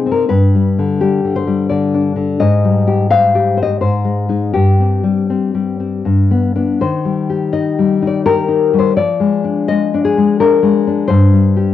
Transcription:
nylon-string guitar
Already playing: C3 D#4
0.06 C4
0.11 A#4
0.29 G2 B4
0.55 G3
0.79 D3
1.01 G3 G4
1.25 D3
1.36 C5
1.47 G3
1.70 D3 D5
1.94 D4
2.16 D3
2.40 G#2 D#5
2.65 G3
2.87 G4
3.11 C5 F5
3.35 G4
3.57 C5
3.63 D#5
3.81 G#2 C5
4.05 G#3
4.29 G#3 D#4
4.53 G2 G4
4.80 C4
5.04 G3
5.30 C4
5.54 G3
5.80 C4
6.05 G2
6.31 B3
6.56 B3 D4
6.81 D#3 C5
7.05 G3
7.30 G4
7.53 D#4 D#5
7.79 G3
8.02 D#4
8.07 D5
8.26 G4 A#4
8.48 D#4
8.73 G3
8.79 C5
8.97 F3 D5
9.20 G#3
9.44 D4
9.68 G#3 D#5
9.94 D4
10.05 G#4
10.18 G#3
10.40 D4 A#4
10.63 G#3
10.87 D4
11.08 G2 C5
11.33 G3
11.57 G4

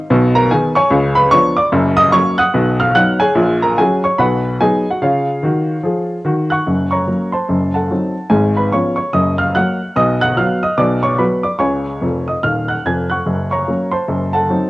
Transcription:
upright piano
0.10 B1 B2
0.35 A#4 A#5
0.51 D#3 B3 D#4 G#4 G#5
0.75 C#5 G#5 C#6
0.91 C#2 C#3
1.15 B4 B5
1.31 F3 B3 D4 C#5 C#6
1.57 D5 D6
1.72 F#1 F#2
1.97 D#5 D#6
2.12 F#3 A#3 C#4 C#5 C#6
2.38 F#5 D#6 F#6
2.54 B1 B2
2.80 F5 F6
2.95 F#3 B3 D#4 F#5 F#6
3.20 G#4 C#5 G#5
3.35 A#1 A#2
3.62 A#4 A#5
3.78 F#3 C#4 F#4 G#4 G#5
4.04 C#5 C#6
4.18 B1 B2 B4 F#5 B5
4.61 F#3 B3 D#4 G#4 D#5 G#5
4.90 F#4 F#5
5.02 C#3 F4 C#5 F5
5.43 D#3 F#4
5.83 F3 G#4
6.25 D#3 F#4
6.50 F#5 C#6 F#6
6.67 F#1 F#2
6.91 C#5 A#5 C#6
7.07 F#3 A#3 C#4
7.32 C5 A5 C6
7.49 F#1 F#2
7.74 A4 F#5 A5
7.91 F#3 C4 D#4
8.30 G#1 G#2 G#4 G#5
8.57 B4 B5
8.72 F3 B3 C#4 C#5 C#6
8.96 C#5 C#6
9.13 F#1 F#2 D#5 D#6
9.38 F5 F6
9.55 F#3 A#3 F#4 F#5 F#6
9.96 B1 B2 D#5 D#6
10.21 F#5 F#6
10.37 F#3 B3 F#4 F5 F6
10.63 D#5 D#6
10.78 B1 B2 D5 D6
11.03 C#5 C#6
11.18 F#3 B3 F#4 B4 B5
11.43 D5 D6
11.59 C#2 C#3 C#5 G#5 C#6
12.01 F1 F2
12.28 D#5 D#6
12.43 D#1 D#2 F5 F6
12.68 F#5 F#6
12.86 F1 F2 G#5 G#6
13.10 F#5 C#6 F#6
13.26 F#1 F#2
13.51 C#5 A#5 C#6
13.68 F#3 A#3 C#4
13.92 C5 A5 C6
14.08 F#1 F#2
14.33 A4 F#5 A5
14.50 F#3 C4 D#4

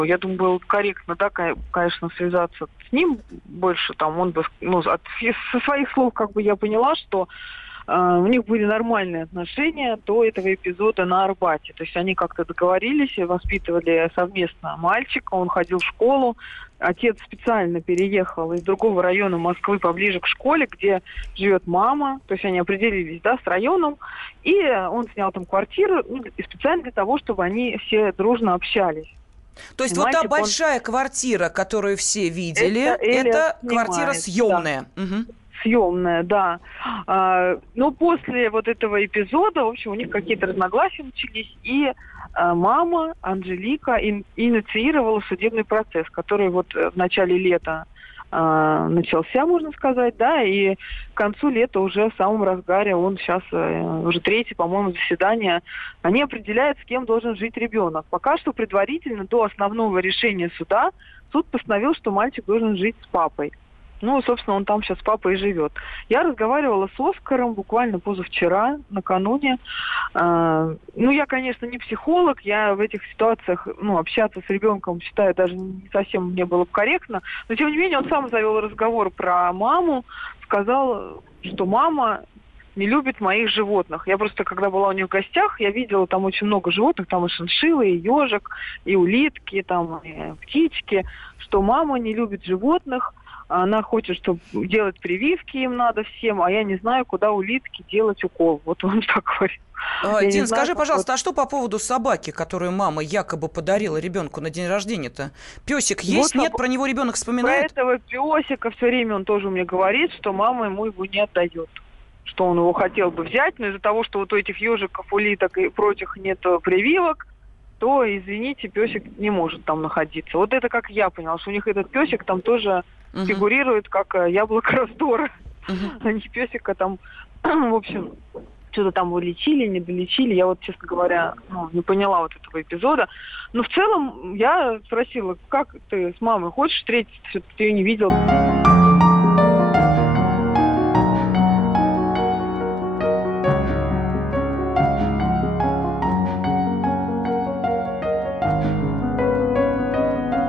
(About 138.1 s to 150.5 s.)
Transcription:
grand piano
Already playing: C#2 G#2 F3 F#5 G#5
138.11 G#3
138.28 C#4 F5
138.49 F4
138.65 F2 D6
138.86 D3
139.01 F3 A#5
139.24 G#3
139.38 A#3 D5
139.59 F4
139.74 D#2 F5
139.97 A#2
140.15 F#3 F#5
140.38 A#3
140.55 D#4 G#5
140.77 F#4
140.94 B1 A#5
141.18 F#2
141.35 F#3 F#5
141.58 A#3
141.75 D#4 G#5
141.97 F#4
142.15 A#4 F#5
142.40 F#4
142.60 A#4
142.82 F#4
143.01 A#4 D#5
143.25 F#4
143.44 C#2 C#5
143.70 G#2
143.91 F#3
144.15 G#3
144.33 C#4 C#5
144.58 F#4
144.76 C#2 F5
145.01 G#2
145.20 F3 F#5
145.43 G#3
145.60 C#4 G#5
145.84 F4
146.02 F#2 A#5
146.25 F#3
146.44 C#3 F#5
146.67 A#3
146.84 C#4 G#5
147.08 A#3
147.25 A#4 F#5
147.46 C#5
147.64 A#4 F5
147.86 C#5
148.02 A#4 D#5
148.25 C#5
148.42 G#1 F5
148.64 G#2
148.82 C#3
149.02 B3
149.19 C#4 B4
149.40 B3
149.55 C#4 C#5
149.78 B3
149.94 C#4 D#5
150.15 B3
150.32 C#4 F5

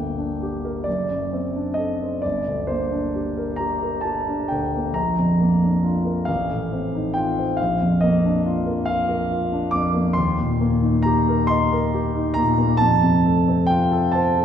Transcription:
grand piano
Already playing: G1 D2 A#3 G5
0.19 D4
0.43 G4
0.65 A#4
0.84 F#1 D5
1.10 F#2
1.33 C4
1.56 D4
1.74 A4 D#5
2.02 C5
2.22 G1 D5
2.47 D2
2.67 A#3 C5
2.92 D4
3.16 G4
3.37 A#4
3.56 G4 A#5
3.83 A#4
4.01 G4 A5
4.28 D4
4.48 D2 G5
4.76 A#3
4.93 A#1 A#5
5.19 F2
5.40 A#3
5.63 D4
5.84 F4
6.05 A#4
6.25 A1 F5
6.51 A2
6.73 C4
6.95 D#4
7.14 F4 G5
7.39 C5
7.57 A#1 F5
7.81 F2
8.01 A#3 D#5
8.25 D4
8.46 F4
8.66 A#4
8.86 F4 F5
9.09 A#4
9.31 F4
9.52 D4
9.71 F2 D6
9.94 A#3
10.13 D#2 C6
10.38 A#2
10.61 A#3
10.82 D#4
11.03 G4 A#5
11.29 A#4
11.47 D#5 C6
11.72 A#4
11.94 G4
12.15 D#4
12.34 A#2 A#5
12.58 A#3
12.77 F2 A5
13.03 C3
13.26 A3
13.48 C4
13.67 F4 G5
13.92 A4
14.12 C5 A5
14.37 A4

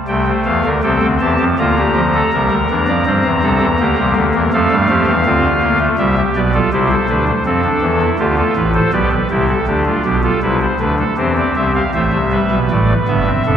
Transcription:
pipe organ
0.08 C2 C3 A3 G5
0.27 C5
0.45 E2 E3 F5
0.65 D2 D3 A#4
0.83 C2 C3 C4 A4 G5
1.02 D2 D3
1.21 E2 E3 G4 A5
1.40 F2 F3
1.59 D2 D3 A#3 F4 A#5
1.78 G4
1.95 F3
2.14 A4
2.33 C2 C3 G3 A#4
2.51 D2 D3
2.70 E2 E3 D4
2.88 F2 F3 D5
3.06 G2 G3 C4 C5
3.25 E2 E3
3.43 C2 C3 A4
3.61 E2 E3
3.79 D2 D3 A#3 G4
3.98 C2 C3
4.16 D2 D3
4.34 E2 E3 A#4
4.53 F2 F3 A3 A4 F5
4.71 G2 G3
4.89 F2 F3 G4
5.07 E2 E3
5.26 D2 D3 C4 F4
5.62 A#3
5.80 A3
5.98 C2 C3 G3 G4 E5
6.17 G4
6.36 B1 B2 B4 D5
6.54 F4 A4
6.73 C2 C3 E4 G4 C5
6.91 A4
7.09 D2 D3 D4 B4
7.28 C5
7.46 F2 F3 C4 A4
7.64 D4
7.82 E2 E3
8.01 E4
8.19 D2 D3 F4 G4
8.37 A4
8.56 A1 A2 B4
8.74 A4 C5
8.93 B1 B2 G4 B4 D5
9.11 B4
9.30 C2 C3 E4 G4
9.49 A4
9.67 D2 D3 D4 G4
9.86 F4
10.05 B1 B2 G4
10.23 F4 A4
10.42 C2 C3 E4 B4
10.61 C5
10.80 D2 D3 D4 B4
10.99 A4
11.17 E2 E3 C4 G4 C5
11.37 D5
11.56 C2 C3 E5
11.75 F5
11.94 A1 A2 A3 C5 E5
12.13 C2 C3
12.32 G3 B4
12.51 B1 B2
12.70 A1 A2 A3 D5
13.08 G1 G2 B3 E5
13.27 C4
13.45 F1 F2 D4 A4

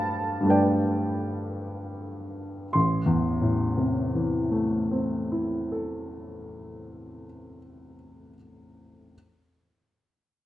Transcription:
grand piano
Already playing: G2 G3 A3 D4 B4 F5 G5 A5 B5
0.40 G2 G3
0.45 A3 D4
0.49 B4 D5 G5
2.73 A1 C6
3.06 E2
3.42 A2
3.77 C3
4.15 E3
4.51 A3
4.91 C4
5.32 E4
5.72 A4

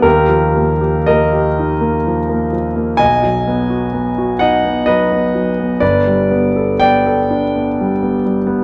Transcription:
grand piano
0.02 D#2 G4 A#4
0.28 F3
0.56 A#3
0.81 G4
1.06 A#3 A#4 D#5
1.33 G4
1.59 D#4
1.81 A#3
2.07 F3
2.29 A#3
2.53 F3
2.76 A#3
2.97 B1 D#5 G#5
3.23 F#3
3.48 B3
3.70 F#4
3.93 B3
4.18 F#4
4.39 D#4 D#5 F#5
4.65 B3
4.86 F#3 B4 D#5
5.12 B3
5.35 F#3
5.59 B3
5.80 G1 B4 D5
6.07 G3
6.31 B3
6.56 A4
6.80 B3 D5 G5
7.06 A4
7.31 D4
7.56 B3
7.81 G3
8.03 B3
8.26 G3
8.47 B3

